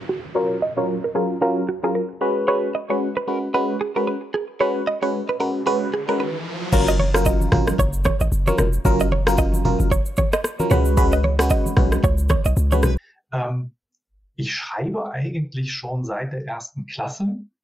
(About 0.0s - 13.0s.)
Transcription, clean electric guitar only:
0, 0, Header, 1, 2, 480
1, 0, Start_track
1, 0, Key_signature, 6, "major"
1, 0, Tempo, 530973
1, 321, Time_signature, 4, 2, 24, 8
1, 11732, End_track
2, 0, Start_track
2, 0, Title_t, "Clean electric guitar"
2, 0, Program_c, 0, 27
2, 83, Note_on_c, 0, 66, 78
2, 170, Note_off_c, 0, 66, 0
2, 325, Note_on_c, 0, 73, 77
2, 412, Note_off_c, 0, 73, 0
2, 563, Note_on_c, 0, 75, 71
2, 650, Note_off_c, 0, 75, 0
2, 703, Note_on_c, 0, 73, 69
2, 766, Note_off_c, 0, 73, 0
2, 943, Note_on_c, 0, 70, 60
2, 1005, Note_off_c, 0, 70, 0
2, 1045, Note_on_c, 0, 68, 79
2, 1132, Note_off_c, 0, 68, 0
2, 1285, Note_on_c, 0, 70, 80
2, 1372, Note_off_c, 0, 70, 0
2, 1524, Note_on_c, 0, 66, 73
2, 1611, Note_off_c, 0, 66, 0
2, 1664, Note_on_c, 0, 68, 88
2, 1727, Note_off_c, 0, 68, 0
2, 1764, Note_on_c, 0, 70, 78
2, 1915, Note_off_c, 0, 70, 0
2, 2244, Note_on_c, 0, 73, 81
2, 2331, Note_off_c, 0, 73, 0
2, 2484, Note_on_c, 0, 75, 69
2, 2571, Note_off_c, 0, 75, 0
2, 2625, Note_on_c, 0, 73, 71
2, 2687, Note_off_c, 0, 73, 0
2, 2863, Note_on_c, 0, 71, 82
2, 2963, Note_off_c, 0, 71, 0
2, 2963, Note_on_c, 0, 70, 76
2, 3050, Note_off_c, 0, 70, 0
2, 3204, Note_on_c, 0, 71, 80
2, 3291, Note_off_c, 0, 71, 0
2, 3442, Note_on_c, 0, 68, 74
2, 3530, Note_off_c, 0, 68, 0
2, 3582, Note_on_c, 0, 70, 77
2, 3645, Note_off_c, 0, 70, 0
2, 3683, Note_on_c, 0, 71, 77
2, 3770, Note_off_c, 0, 71, 0
2, 3925, Note_on_c, 0, 68, 75
2, 4011, Note_off_c, 0, 68, 0
2, 4163, Note_on_c, 0, 73, 80
2, 4250, Note_off_c, 0, 73, 0
2, 4405, Note_on_c, 0, 75, 76
2, 4492, Note_off_c, 0, 75, 0
2, 4544, Note_on_c, 0, 73, 72
2, 4606, Note_off_c, 0, 73, 0
2, 4784, Note_on_c, 0, 71, 65
2, 4846, Note_off_c, 0, 71, 0
2, 4885, Note_on_c, 0, 70, 77
2, 4972, Note_off_c, 0, 70, 0
2, 5126, Note_on_c, 0, 71, 85
2, 5212, Note_off_c, 0, 71, 0
2, 5366, Note_on_c, 0, 68, 75
2, 5452, Note_off_c, 0, 68, 0
2, 5504, Note_on_c, 0, 70, 85
2, 5566, Note_off_c, 0, 70, 0
2, 5606, Note_on_c, 0, 71, 77
2, 5756, Note_off_c, 0, 71, 0
2, 6224, Note_on_c, 0, 75, 68
2, 6286, Note_off_c, 0, 75, 0
2, 6324, Note_on_c, 0, 73, 85
2, 6411, Note_off_c, 0, 73, 0
2, 6565, Note_on_c, 0, 75, 81
2, 6715, Note_off_c, 0, 75, 0
2, 7046, Note_on_c, 0, 73, 83
2, 7132, Note_off_c, 0, 73, 0
2, 7285, Note_on_c, 0, 73, 77
2, 7371, Note_off_c, 0, 73, 0
2, 7424, Note_on_c, 0, 75, 76
2, 7486, Note_off_c, 0, 75, 0
2, 7662, Note_on_c, 0, 73, 76
2, 7725, Note_off_c, 0, 73, 0
2, 7765, Note_on_c, 0, 70, 80
2, 7852, Note_off_c, 0, 70, 0
2, 8144, Note_on_c, 0, 75, 69
2, 8206, Note_off_c, 0, 75, 0
2, 8245, Note_on_c, 0, 73, 81
2, 8332, Note_off_c, 0, 73, 0
2, 8484, Note_on_c, 0, 75, 82
2, 8634, Note_off_c, 0, 75, 0
2, 8963, Note_on_c, 0, 73, 85
2, 9050, Note_off_c, 0, 73, 0
2, 9205, Note_on_c, 0, 73, 78
2, 9291, Note_off_c, 0, 73, 0
2, 9342, Note_on_c, 0, 75, 79
2, 9405, Note_off_c, 0, 75, 0
2, 9684, Note_on_c, 0, 73, 73
2, 9771, Note_off_c, 0, 73, 0
2, 10062, Note_on_c, 0, 75, 71
2, 10125, Note_off_c, 0, 75, 0
2, 10162, Note_on_c, 0, 73, 83
2, 10250, Note_off_c, 0, 73, 0
2, 10403, Note_on_c, 0, 75, 81
2, 10554, Note_off_c, 0, 75, 0
2, 10884, Note_on_c, 0, 73, 80
2, 10971, Note_off_c, 0, 73, 0
2, 11124, Note_on_c, 0, 73, 78
2, 11211, Note_off_c, 0, 73, 0
2, 11263, Note_on_c, 0, 75, 73
2, 11325, Note_off_c, 0, 75, 0
2, 11502, Note_on_c, 0, 73, 72
2, 11602, Note_off_c, 0, 73, 0
2, 11602, Note_on_c, 0, 71, 83
2, 11689, Note_off_c, 0, 71, 0
2, 11732, End_track
0, 0, End_of_file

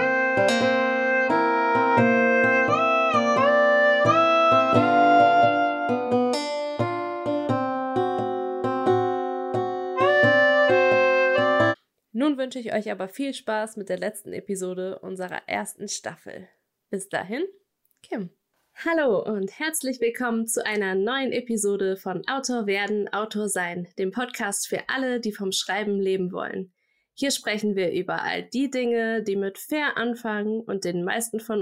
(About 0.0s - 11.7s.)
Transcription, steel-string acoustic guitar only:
0, 0, Header, 1, 2, 480
1, 0, Start_track
1, 0, Tempo, 687285
1, 1380, Time_signature, 4, 2, 24, 8
1, 8203, End_track
2, 0, Start_track
2, 0, Title_t, "Steel-string acoustic guitar"
2, 0, Program_c, 0, 25
2, 0, Note_on_c, 0, 52, 58
2, 0, Note_on_c, 0, 58, 56
2, 0, Note_on_c, 0, 60, 55
2, 256, Note_off_c, 0, 58, 0
2, 259, Note_on_c, 0, 55, 57
2, 337, Note_off_c, 0, 55, 0
2, 337, Note_on_c, 0, 58, 44
2, 388, Note_off_c, 0, 52, 0
2, 422, Note_on_c, 0, 43, 57
2, 426, Note_off_c, 0, 60, 0
2, 429, Note_on_c, 0, 60, 58
2, 869, Note_off_c, 0, 43, 0
2, 905, Note_on_c, 0, 52, 58
2, 908, Note_on_c, 0, 64, 62
2, 1213, Note_off_c, 0, 60, 0
2, 1222, Note_on_c, 0, 60, 52
2, 1350, Note_off_c, 0, 52, 0
2, 1362, Note_off_c, 0, 60, 0
2, 1370, Note_off_c, 0, 58, 0
2, 1376, Note_on_c, 0, 48, 69
2, 1381, Note_on_c, 0, 58, 60
2, 1701, Note_on_c, 0, 60, 55
2, 1826, Note_off_c, 0, 48, 0
2, 1871, Note_on_c, 0, 52, 58
2, 2178, Note_off_c, 0, 58, 0
2, 2190, Note_on_c, 0, 58, 57
2, 2313, Note_off_c, 0, 52, 0
2, 2341, Note_off_c, 0, 60, 0
2, 2347, Note_on_c, 0, 43, 60
2, 2351, Note_on_c, 0, 60, 56
2, 2792, Note_off_c, 0, 43, 0
2, 2824, Note_off_c, 0, 64, 0
2, 2827, Note_on_c, 0, 52, 59
2, 2833, Note_on_c, 0, 64, 60
2, 3144, Note_off_c, 0, 60, 0
2, 3154, Note_on_c, 0, 60, 55
2, 3272, Note_off_c, 0, 52, 0
2, 3287, Note_off_c, 0, 58, 0
2, 3288, Note_off_c, 0, 60, 0
2, 3301, Note_on_c, 0, 43, 70
2, 3307, Note_off_c, 0, 64, 0
2, 3312, Note_on_c, 0, 50, 59
2, 3314, Note_on_c, 0, 59, 58
2, 3320, Note_on_c, 0, 62, 58
2, 3325, Note_on_c, 0, 65, 66
2, 3629, Note_off_c, 0, 62, 0
2, 3632, Note_on_c, 0, 62, 55
2, 3749, Note_off_c, 0, 43, 0
2, 3783, Note_off_c, 0, 50, 0
2, 3792, Note_on_c, 0, 50, 63
2, 4104, Note_off_c, 0, 59, 0
2, 4112, Note_on_c, 0, 59, 56
2, 4234, Note_off_c, 0, 50, 0
2, 4261, Note_off_c, 0, 59, 0
2, 4269, Note_off_c, 0, 62, 0
2, 4269, Note_on_c, 0, 43, 61
2, 4272, Note_on_c, 0, 59, 58
2, 4422, Note_off_c, 0, 59, 0
2, 4422, Note_on_c, 0, 62, 47
2, 4713, Note_off_c, 0, 43, 0
2, 4742, Note_off_c, 0, 65, 0
2, 4744, Note_on_c, 0, 50, 60
2, 4750, Note_on_c, 0, 65, 64
2, 5061, Note_off_c, 0, 62, 0
2, 5068, Note_on_c, 0, 62, 54
2, 5191, Note_off_c, 0, 50, 0
2, 5206, Note_off_c, 0, 65, 0
2, 5230, Note_on_c, 0, 50, 72
2, 5232, Note_off_c, 0, 62, 0
2, 5235, Note_on_c, 0, 60, 54
2, 5559, Note_on_c, 0, 66, 61
2, 5674, Note_off_c, 0, 50, 0
2, 5715, Note_on_c, 0, 57, 61
2, 6031, Note_off_c, 0, 60, 0
2, 6033, Note_on_c, 0, 60, 55
2, 6156, Note_off_c, 0, 57, 0
2, 6187, Note_on_c, 0, 45, 57
2, 6189, Note_off_c, 0, 66, 0
2, 6192, Note_on_c, 0, 66, 60
2, 6633, Note_off_c, 0, 45, 0
2, 6659, Note_off_c, 0, 66, 0
2, 6662, Note_on_c, 0, 57, 58
2, 6667, Note_on_c, 0, 66, 58
2, 6978, Note_off_c, 0, 66, 0
2, 6986, Note_on_c, 0, 66, 59
2, 7110, Note_off_c, 0, 57, 0
2, 7126, Note_off_c, 0, 66, 0
2, 7144, Note_on_c, 0, 50, 65
2, 7147, Note_off_c, 0, 60, 0
2, 7150, Note_on_c, 0, 60, 58
2, 7468, Note_on_c, 0, 66, 57
2, 7592, Note_off_c, 0, 50, 0
2, 7622, Note_on_c, 0, 57, 62
2, 7944, Note_off_c, 0, 60, 0
2, 7947, Note_on_c, 0, 60, 55
2, 8071, Note_off_c, 0, 57, 0
2, 8098, Note_off_c, 0, 66, 0
2, 8099, Note_on_c, 0, 45, 55
2, 8101, Note_on_c, 0, 64, 61
2, 8203, Note_off_c, 0, 45, 0
2, 8203, Note_off_c, 0, 60, 0
2, 8203, Note_off_c, 0, 64, 0
2, 8203, End_track
0, 0, End_of_file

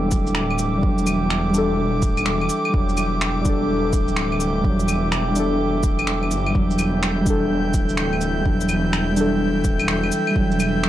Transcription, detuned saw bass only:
0, 0, Header, 1, 2, 480
1, 0, Start_track
1, 0, Key_signature, 1, "minor"
1, 0, Tempo, 476190
1, 839, Time_signature, 4, 2, 24, 8
1, 10969, End_track
2, 0, Start_track
2, 0, Title_t, "Detuned saw bass"
2, 0, Program_c, 0, 39
2, 0, Note_on_c, 0, 28, 96
2, 108, Note_off_c, 0, 28, 0
2, 118, Note_on_c, 0, 26, 103
2, 828, Note_off_c, 0, 26, 0
2, 838, Note_on_c, 0, 28, 95
2, 2028, Note_off_c, 0, 28, 0
2, 2039, Note_on_c, 0, 26, 95
2, 2195, Note_on_c, 0, 28, 90
2, 2211, Note_off_c, 0, 26, 0
2, 2509, Note_off_c, 0, 28, 0
2, 2763, Note_on_c, 0, 28, 95
2, 3950, Note_off_c, 0, 28, 0
2, 3963, Note_on_c, 0, 26, 105
2, 4670, Note_off_c, 0, 26, 0
2, 4683, Note_on_c, 0, 28, 100
2, 5870, Note_off_c, 0, 28, 0
2, 5883, Note_on_c, 0, 26, 95
2, 6041, Note_on_c, 0, 28, 89
2, 6056, Note_off_c, 0, 26, 0
2, 6362, Note_on_c, 0, 31, 83
2, 6377, Note_off_c, 0, 28, 0
2, 6587, Note_off_c, 0, 31, 0
2, 6604, Note_on_c, 0, 28, 96
2, 7791, Note_off_c, 0, 28, 0
2, 7803, Note_on_c, 0, 26, 103
2, 8510, Note_off_c, 0, 26, 0
2, 8524, Note_on_c, 0, 28, 98
2, 9711, Note_off_c, 0, 28, 0
2, 9723, Note_on_c, 0, 26, 97
2, 9876, Note_on_c, 0, 28, 88
2, 9891, Note_off_c, 0, 26, 0
2, 10189, Note_off_c, 0, 28, 0
2, 10442, Note_on_c, 0, 28, 99
2, 10969, Note_off_c, 0, 28, 0
2, 10969, End_track
0, 0, End_of_file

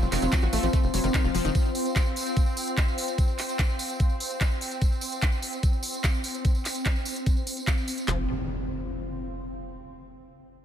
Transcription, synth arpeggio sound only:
0, 0, Header, 1, 2, 480
1, 0, Start_track
1, 0, Tempo, 408163
1, 1823, Time_signature, 4, 2, 24, 8
1, 12521, End_track
2, 0, Start_track
2, 0, Title_t, "Synth arpeggio sound"
2, 0, Program_c, 0, 84
2, 142, Note_on_c, 0, 51, 105
2, 223, Note_off_c, 0, 51, 0
2, 262, Note_on_c, 0, 54, 70
2, 311, Note_off_c, 0, 54, 0
2, 382, Note_on_c, 0, 54, 97
2, 463, Note_off_c, 0, 54, 0
2, 502, Note_on_c, 0, 66, 77
2, 583, Note_off_c, 0, 66, 0
2, 622, Note_on_c, 0, 57, 101
2, 736, Note_off_c, 0, 57, 0
2, 742, Note_on_c, 0, 53, 74
2, 791, Note_off_c, 0, 53, 0
2, 862, Note_on_c, 0, 57, 82
2, 943, Note_off_c, 0, 57, 0
2, 1102, Note_on_c, 0, 54, 82
2, 1183, Note_off_c, 0, 54, 0
2, 1222, Note_on_c, 0, 51, 80
2, 1271, Note_off_c, 0, 51, 0
2, 1342, Note_on_c, 0, 51, 102
2, 1423, Note_off_c, 0, 51, 0
2, 1462, Note_on_c, 0, 53, 75
2, 1568, Note_off_c, 0, 53, 0
2, 1582, Note_on_c, 0, 53, 105
2, 1696, Note_off_c, 0, 53, 0
2, 1702, Note_on_c, 0, 51, 98
2, 1751, Note_off_c, 0, 51, 0
2, 9503, Note_on_c, 0, 53, 97
2, 9726, Note_off_c, 0, 53, 0
2, 12521, End_track
0, 0, End_of_file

